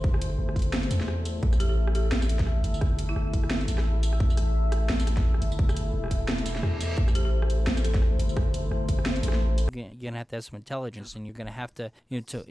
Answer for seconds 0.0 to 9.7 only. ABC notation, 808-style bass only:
X:1
M:4/4
L:1/8
Q:"Swing 16ths" 1/4=173
K:Am
V:1 name="808-style bass" clef=bass
G,,,2 G,,,3 E,,3 | A,,,4 A,,,3 G,,,- | G,,,2 G,,,3 A,,,3 | A,,,4 A,,,3 G,,,- |
G,,,2 E,,,4 E,,2 | A,,,4 A,,,3 G,,,- | G,,,2 G,,,3 A,,,3 |]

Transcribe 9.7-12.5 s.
you're gonna have to have some intelligence and you're gonna have to you know to